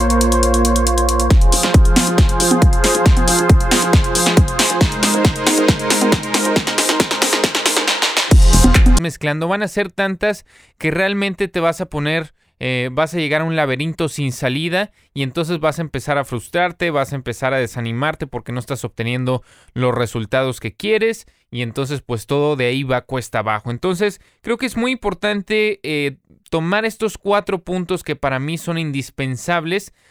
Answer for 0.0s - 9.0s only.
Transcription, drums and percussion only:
0.10 closed hi-hat
0.21 closed hi-hat
0.32 closed hi-hat
0.43 closed hi-hat
0.54 closed hi-hat
0.65 closed hi-hat
0.76 closed hi-hat
0.87 closed hi-hat
0.98 closed hi-hat
1.09 closed hi-hat
1.20 closed hi-hat
1.30 kick, snare, closed hi-hat
1.41 closed hi-hat
1.52 open hi-hat
1.63 snare, closed hi-hat
1.74 kick, closed hi-hat
1.85 closed hi-hat
1.96 snare, open hi-hat, high conga
2.07 closed hi-hat
2.18 kick, snare, closed hi-hat
2.29 closed hi-hat
2.40 open hi-hat
2.51 closed hi-hat, high conga
2.62 kick, closed hi-hat
2.73 closed hi-hat
2.84 snare, open hi-hat
2.95 closed hi-hat
3.06 kick, snare, closed hi-hat
3.17 closed hi-hat, high conga
3.28 open hi-hat
3.39 closed hi-hat
3.49 kick, closed hi-hat
3.60 closed hi-hat
3.71 snare, open hi-hat, high conga
3.82 closed hi-hat
3.93 kick, snare, closed hi-hat
4.04 closed hi-hat
4.15 open hi-hat
4.26 snare, closed hi-hat
4.37 kick, closed hi-hat
4.48 closed hi-hat
4.59 snare, open hi-hat
4.70 closed hi-hat
4.81 kick, snare, closed hi-hat
4.92 closed hi-hat
5.03 snare, open hi-hat
5.14 closed hi-hat
5.25 kick, snare, closed hi-hat
5.36 closed hi-hat
5.47 snare, open hi-hat, high conga
5.58 closed hi-hat
5.68 kick, snare, closed hi-hat
5.79 closed hi-hat
5.90 snare, open hi-hat
6.01 closed hi-hat, high conga
6.12 kick, snare, closed hi-hat
6.23 closed hi-hat
6.34 snare, open hi-hat
6.45 closed hi-hat
6.56 kick, snare, closed hi-hat
6.67 snare, closed hi-hat, high conga
6.78 snare, open hi-hat
6.89 snare, closed hi-hat
7.00 kick, snare, closed hi-hat
7.11 snare, closed hi-hat
7.22 snare, open hi-hat, high conga
7.33 snare, closed hi-hat
7.44 kick, snare, closed hi-hat
7.55 snare, closed hi-hat
7.66 snare, open hi-hat
7.77 snare, closed hi-hat
7.87 snare
8.02 snare
8.17 snare
8.31 kick, closed hi-hat, crash
8.42 closed hi-hat
8.53 open hi-hat
8.64 closed hi-hat, high conga
8.75 kick, clap, closed hi-hat
8.86 closed hi-hat, high conga

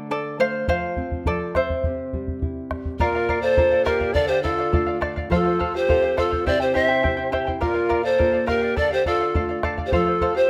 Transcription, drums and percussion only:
0.68 bombo low
0.97 bombo low
1.12 bombo low
1.26 bombo low
1.55 bombo rim, bombo low
1.70 bombo low
1.84 bombo low
2.13 bombo low
2.28 bombo low
2.42 bombo low
2.71 bombo rim, bombo low
2.85 bombo low
3.00 bombo low
3.29 bombo low
3.57 bombo low
3.86 bombo rim, bombo low
4.01 bombo low
4.15 bombo low
4.45 bombo low
4.73 bombo low
5.02 bombo rim, bombo low
5.17 bombo low
5.31 bombo low
5.61 bombo low
5.89 bombo low
6.18 bombo rim, bombo low
6.32 bombo low
6.47 bombo low
6.76 bombo low
7.05 bombo low
7.33 bombo rim, bombo low
7.48 bombo low
7.62 bombo low
7.91 bombo low
8.20 bombo low
8.48 bombo rim, bombo low
8.77 bombo low
9.06 bombo low
9.35 bombo low
9.63 bombo rim, bombo low
9.78 bombo low
9.92 bombo low
10.21 bombo low

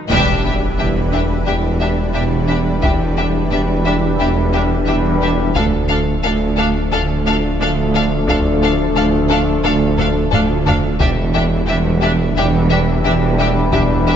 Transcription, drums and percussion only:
0.10 taiko
2.83 taiko
5.56 taiko
8.28 taiko
9.98 taiko low-mid
10.32 taiko low-mid
10.66 taiko low
11.00 taiko
13.73 taiko

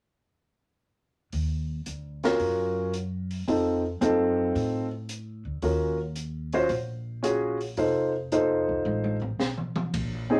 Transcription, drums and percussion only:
1.32 kick, open hi-hat
1.86 closed hi-hat
2.23 snare, open hi-hat
2.40 kick, open hi-hat
2.94 closed hi-hat
3.31 open hi-hat
3.48 kick, open hi-hat
4.02 closed hi-hat
4.55 kick, open hi-hat
5.09 closed hi-hat
5.62 kick, open hi-hat
6.16 closed hi-hat
6.53 open hi-hat
6.69 kick, open hi-hat
7.24 closed hi-hat
7.61 open hi-hat
7.77 kick, open hi-hat
8.32 closed hi-hat
8.69 kick
8.86 high tom
9.04 high tom
9.22 floor tom
9.40 snare
9.58 mid tom
9.76 mid tom
9.94 kick, ride

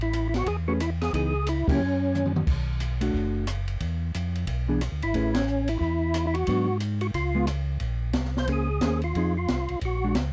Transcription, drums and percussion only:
0.01 ride
0.13 hi-hat pedal, ride
0.34 snare, ride
0.46 kick, ride
0.80 cross-stick, hi-hat pedal, ride
1.01 snare, ride
1.13 kick, ride
1.47 hi-hat pedal, ride
1.68 kick, crash
2.15 hi-hat pedal, mid tom
2.25 mid tom
2.36 mid tom
2.47 kick, crash
2.80 hi-hat pedal, ride
3.01 ride
3.14 kick
3.47 cross-stick, hi-hat pedal, ride
3.68 ride
3.80 kick, ride
4.14 hi-hat pedal, ride
4.35 ride
4.47 kick, ride
4.81 cross-stick, hi-hat pedal, ride
5.02 ride
5.14 kick, ride
5.34 snare, ride
5.47 hi-hat pedal
5.68 ride
5.81 kick
6.14 cross-stick, hi-hat pedal, ride
6.35 ride
6.47 kick, ride
6.80 hi-hat pedal, ride
7.01 ride
7.14 kick, ride
7.47 cross-stick, hi-hat pedal, ride
7.80 kick, ride
8.13 kick, snare, hi-hat pedal, ride
8.25 snare
8.37 snare
8.47 kick, ride
8.81 kick, snare, hi-hat pedal, ride
9.02 ride
9.15 kick, ride
9.48 kick, snare, hi-hat pedal, ride
9.69 ride
9.81 kick, ride
10.15 kick, snare, hi-hat pedal, ride

